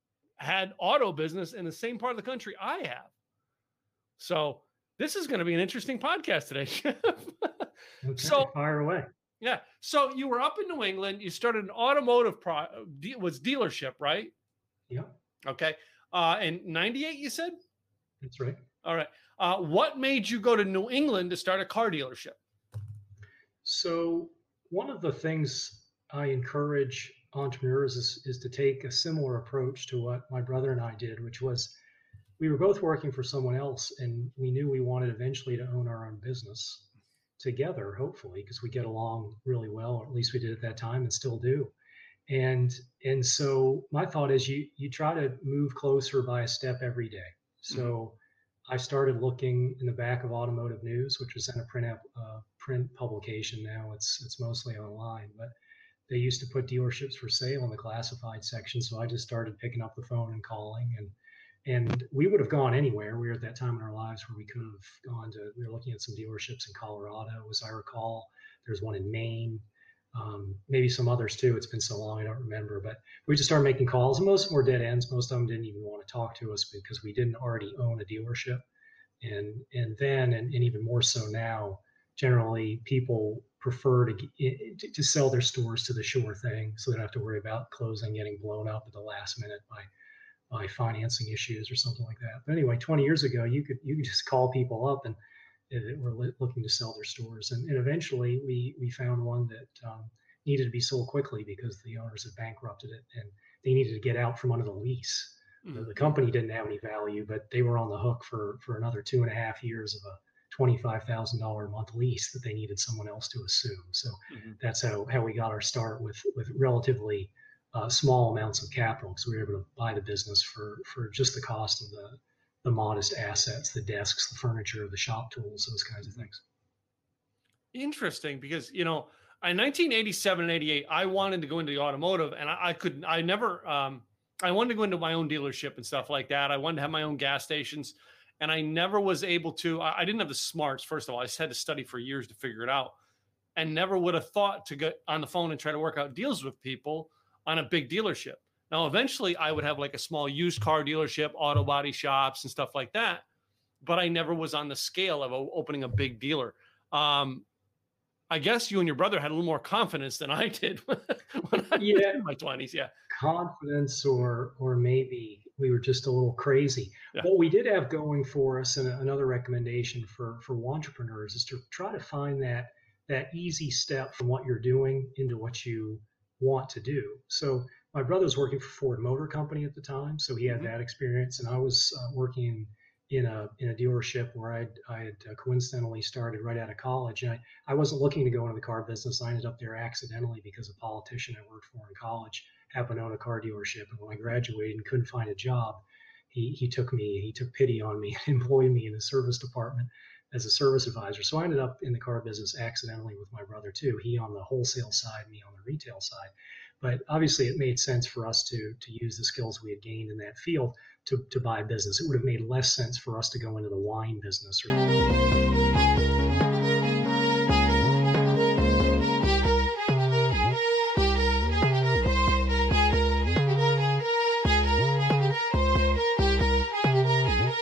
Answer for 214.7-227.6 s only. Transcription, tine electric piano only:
Already playing: C3 G3 A#3
214.88 C3
215.10 A#3
215.32 C3
215.75 C#3
216.19 C#3
216.41 G#3
216.62 C#3
216.84 A#3
217.06 C#3
217.49 C#3
217.93 C#3
218.14 G#3
218.36 C#3
218.58 A#3
218.80 C#3

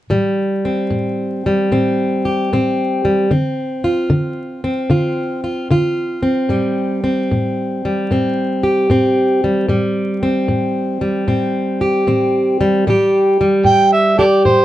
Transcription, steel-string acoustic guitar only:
0.10 A2 G3
0.65 C4
0.90 A2
1.46 G3
1.72 A2 C4
2.25 G4
2.53 A2 C4
3.05 G3
3.31 D3 C4
3.84 F4
4.10 D3
4.64 C4
4.90 D3 F4
5.44 F4
5.71 D3 F4
6.22 C4
6.49 A2 G3
7.04 C4
7.31 A2
7.85 G3
8.11 A2 C4
8.63 G4
8.90 A2 C4
9.44 G3
9.68 A2 G3
10.23 C4
10.48 A2
11.01 G3
11.28 A2 C4
11.81 G4
12.07 A2 C4
12.61 G3
12.87 A2 G3 G4
13.41 G3
13.64 A2
14.19 G4
14.45 A2

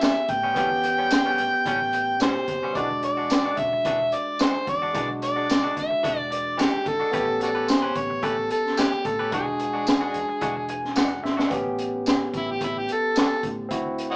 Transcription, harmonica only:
0.04 E5
0.31 G5
2.22 C5
2.76 D5
3.04 D5
3.59 E5
4.15 D5
4.41 C5
4.69 D5
5.24 D5
5.79 E5
6.18 D5
6.33 D5
6.61 G4
6.88 A4
7.43 D4 F#4 A4
7.70 C5
7.97 C#5
8.24 A4
8.52 A4
8.79 G4
9.06 A4
9.34 G#4
12.37 E4
12.51 G4
12.64 E4
12.78 G4
12.92 A4
13.19 D4 F#4 A4
14.11 C#5 D#5 F#5

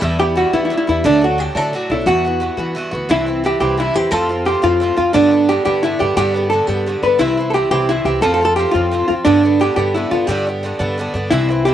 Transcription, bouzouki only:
0.01 G2 G3 B3 E4
0.19 G3 B3 E4
0.36 G2 G3 B3 E4
0.53 G2 G3 B3 E4
0.70 G2 G3 B3 E4
0.87 G3 B3 E4
1.04 A2 F#3 A3 D4
1.22 F#3 A3 D4
1.38 A2 F#3 A3 D4
1.55 A2 F#3 A3 D4
1.73 A2 F#3 A3 D4
1.90 F#3 A3 D4
2.06 G2 E3 B3 F#4
2.25 E3 B3 F#4
2.40 G2 E3 B3 F#4
2.57 G2 E3 B3 F#4
2.75 G2 E3 B3 F#4
2.91 E3 B3 F#4
3.09 G2 E3 C4 E4
3.26 E3 C4 E4
3.44 G2 E3 C4 E4
3.60 G2 E3 C4 E4
3.77 G2 E3 C4 E4
3.94 E3 C4 E4
4.11 A2 F3 C4 F4
4.29 F3 C4 F4
4.45 A2 F3 C4 F4
4.62 A2 F3 C4 F4
4.80 A2 F3 C4 F4
4.97 F3 C4 F4
5.13 G2 D3 B3 D4
5.31 D3 B3 D4
5.49 G2 D3 B3 D4
5.65 G2 D3 B3 D4
5.83 G2 D3 B3 D4
5.99 D3 B3 D4
6.17 G2 D3 B3 D4
6.34 D3 B3 D4
6.51 G2 D3 B3 D4
6.68 G2 D3 B3 D4
6.86 G2 D3 B3 D4
7.03 D3 B3 D4
7.19 G2 E3 C4 E4
7.37 E3 C4 E4
7.53 G2 E3 C4 E4
7.71 G2 E3 C4 E4
7.89 G2 E3 C4 E4
8.06 E3 C4 E4
8.22 A2 F3 C4 F4
8.41 F3 C4 F4
8.57 A2 F3 C4 F4
8.74 A2 F3 C4 F4
8.91 A2 F3 C4 F4
9.08 F3 C4 F4
9.25 G2 D3 B3 D4
9.43 D3 B3 D4
9.60 G2 D3 B3 D4
9.77 G2 D3 B3 D4
9.95 G2 D3 B3 D4
10.11 D3 B3 D4
10.29 G2 D3 B3 D4
10.47 D3 B3 D4
10.63 G2 D3 B3 D4
10.79 G2 D3 B3 D4
10.98 G2 D3 B3 D4
11.14 D3 B3 D4
11.31 G2 E3 C4 E4
11.49 E3 C4 E4
11.66 G2 E3 C4 E4

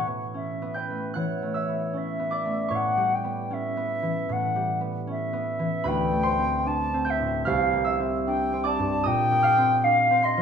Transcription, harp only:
Already playing: A2 E3 A4 B4 C#5 A5 B5 C#6
0.07 B3
0.34 C#4
0.62 B3
0.74 G5 G6
0.90 A3
1.14 E3 F#5 F#6
1.42 A3
1.54 E5 E6
1.69 B3
1.93 C#4
2.19 B3
2.31 D5 D6
2.45 A3
2.68 A2 C#5 C#6
2.97 G3
3.24 B3
3.50 C#4
3.77 B3
4.02 E3
4.29 A2
4.56 G3
4.81 B3
5.07 C#4
5.33 B3
5.59 E3
5.84 D2 B4 B5
6.12 A3
6.23 C5 C6
6.39 C4
6.66 D4
6.94 C4
7.05 G5 G6
7.20 A2
7.45 C2 F5 F6
7.73 A#3
7.85 E5 E6
8.00 C4
8.28 D4
8.53 C4
8.64 D5 D6
8.79 G2
9.04 A#2 D#5 D#6
9.32 A#3
9.43 F5 F6
9.58 C4
9.84 D4
10.10 C4
10.22 C6 C7
10.37 F3

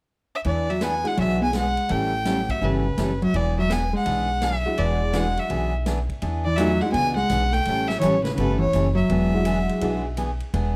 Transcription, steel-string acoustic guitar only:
0.44 E3 B3 D4 G#4
0.81 E3 B3 D4 G#4
1.17 E3 B3 D4 G#4
1.53 E3 B3 D4 G#4
1.89 E3 G3 C#4 E4 A4
2.25 E3 G3 C#4 E4 A4
2.62 E3 G3 C#4 E4 A4
2.98 E3 G3 C#4 E4 A4
3.35 E3 B3 D4 G#4
3.70 E3 B3 D4 G#4
4.06 E3 B3 D4 G#4
4.42 E3 B3 D4 G#4
4.78 E3 B3 D4 G#4
5.13 E3 B3 D4 G#4
5.50 E3 B3 D4 G#4
5.86 E3 B3 D4 G#4
6.22 E3 B3 D4 G#4
6.59 E3 B3 D4 G#4
6.94 E3 B3 D4 G#4
7.31 E3 B3 D4 G#4
7.68 E3 G3 C#4 E4 A4
8.02 E3 G3 C#4 E4 A4
8.39 E3 G3 C#4 E4 A4
8.74 E3 G3 C#4 E4 A4
9.10 E3 B3 D4 G#4
9.46 E3 B3 D4 G#4
9.82 E3 B3 D4 G#4
10.17 E3 B3 D4 G#4
10.54 E3 B3 D4 G#4

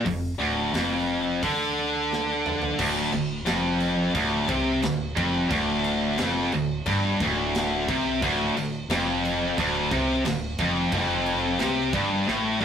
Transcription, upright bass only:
0.06 F1
0.40 D1
0.74 F1
1.43 D2
2.78 D1
3.13 D1
3.48 F1
4.15 D1
4.49 C2
4.84 D1
5.17 F1
5.51 D1
6.18 F1
6.53 D1
6.87 G1
7.20 D1
7.88 C2
8.22 D1
8.56 D1
8.89 F1
9.58 D1
9.91 C2
10.24 D1
10.59 F1
10.92 F1
11.59 C2
11.93 G1
12.27 A1
12.61 D1

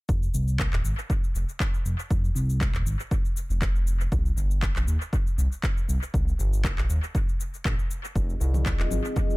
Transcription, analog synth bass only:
0.09 F1
0.34 C2
0.73 D#1
0.84 G#1
1.35 F1
1.85 F1
2.11 F1
2.35 C2
2.74 D#1
2.85 G#1
3.50 F1
4.12 C2
4.37 G1
4.76 A#1
4.87 D#2
5.38 C2
5.88 C2
6.14 C2
6.39 G1
6.78 A#1
6.89 D#2
7.65 A#1
8.16 F1
8.40 C2
8.79 D#1
8.91 G#1

